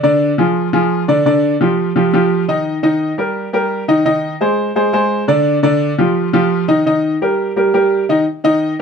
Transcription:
upright piano
0.03 D3 D4 D5
0.38 F3 F4 G#4
0.73 F3 F4 G#4
1.08 D3 D4 D5
1.25 D3 D4 D5
1.61 F3 F4 G4
1.96 F3 F4 G4
2.14 F3 F4 G4
2.48 D#3 D#4 D#5
2.83 D#3 D#4 D#5
3.18 G3 G4 A#4
3.53 G3 G4 A#4
3.88 D#3 D#4 D#5
4.05 D#3 D#4 D#5
4.41 G#3 G#4 C5
4.76 G#3 G#4 C5
4.93 G#3 G#4 C5
5.28 D3 D4 D5
5.63 D3 D4 D5
5.98 F3 F4 G4
6.33 F3 F4 G4
6.68 D#3 D#4 D#5
6.86 D#3 D#4 D#5
7.22 G3 G4 A#4
7.56 G3 G4 A#4
7.74 G3 G4 A#4
8.09 D#3 D#4 D#5
8.44 D#3 D#4 D#5

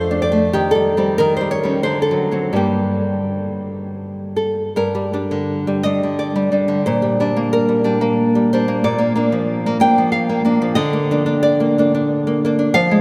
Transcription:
nylon-string guitar
Already playing: F2 F3 A3 A4 C5
0.11 D4
0.22 D5
0.32 A3
0.53 D#3 G4
0.71 G3 A4
0.97 G3 C4
1.18 D#3 A#4
1.37 C5
1.41 G3
1.51 C#5
1.63 G3 C#4
1.83 D3 C5
2.02 A4
2.11 F#3
2.32 F#3 C4
2.53 G2 G3 A#3 G4
4.36 A4
4.76 G2 A#4
4.95 G3
5.13 G3 D4
5.31 D3
5.67 G3
5.83 G3 D4 D#5
6.03 D3
6.19 D5
6.36 G3
6.52 G3 D4
6.68 D3
6.86 A#2 C5
7.02 G3
7.20 G3 D4
7.37 A#3
7.53 A#4
7.69 G3
7.84 G3 D4
8.01 A#3
8.35 G3
8.53 G3 D4 C5
8.68 A#3
8.84 A#2 D5
8.99 A#3
9.16 A#3 D4
9.32 F3
9.66 A#3
9.80 A#3 D4 G5
9.98 F3
10.12 F5
10.29 A#3
10.45 A#3 D4
10.62 F3
10.75 D3 D#5
10.93 A#3
11.11 A#3 D4
11.26 D4
11.43 D5
11.60 A#3
11.78 A#3 D4
11.95 D4
12.27 A#3
12.45 A#3 D4
12.59 D4
12.74 F3 F5
12.91 G#3

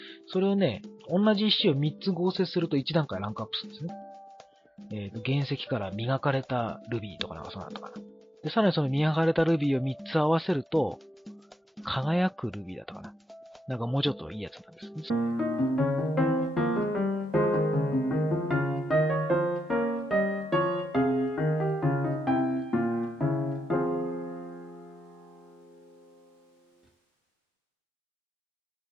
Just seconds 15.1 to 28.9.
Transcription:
grand piano
Already playing: A#2 A#3 C5
15.39 D#4
15.59 C3
15.78 C#3 C#4
15.98 D#3
16.17 E3 C4
16.56 F3 A#3
16.76 G#3
16.95 G3
17.34 F3 G#3 C5
17.53 D#3
17.73 C#3
17.92 C3
18.11 D#3
18.31 F3
18.50 C#3 F4 F5
18.90 D#3 D#5
19.09 C#5
19.30 F3 C5
19.70 A#3 C#4 A#4
20.11 G3 D#5
20.52 F3 C#5
20.94 C3 G#4 F5
21.38 D#3
21.60 G4
21.82 C#3 F4
22.04 D#4
22.27 C3 E4 G5
22.73 A#2 F4
23.21 C#3 E4
23.70 F3 C4 F4 G#4 F5

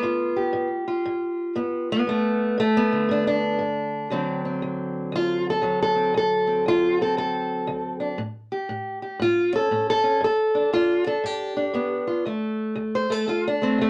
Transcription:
steel-string acoustic guitar
Already playing: B3
0.02 G2 F4
0.36 G4
0.53 G2
0.88 F4
1.05 G2
1.55 G2 B3
1.92 B3
2.07 G2 A3
2.58 G2 A3
2.77 B3
2.92 D3
3.09 G2 D4
3.27 D4
3.59 G2
4.10 D2 D3 F#3 C4
4.45 C4
4.62 D2
5.12 D2 F4
5.50 A4
5.62 D2 F#3
5.82 A4
5.95 C4
6.14 D2 A4
6.47 C4
6.66 D2 F4
7.01 C4 A4
7.17 D2 A4
7.67 D2
8.00 D4
8.18 A2
8.52 G4
8.69 A2
9.02 G4
9.20 A2 F4
9.53 C#4 A4
9.71 A2 C#4
9.90 A4
10.04 C#4
10.21 G2 A4
10.55 D4
10.73 G2 F4
11.07 D4 A4
11.24 G2 G4
11.57 D4
11.74 G2 B3
12.07 F4
12.25 D2 A3
12.75 D2
12.95 C5
13.10 A3 A4
13.28 D2 F4
13.47 D4
13.62 A3 C4
13.78 D2 A3

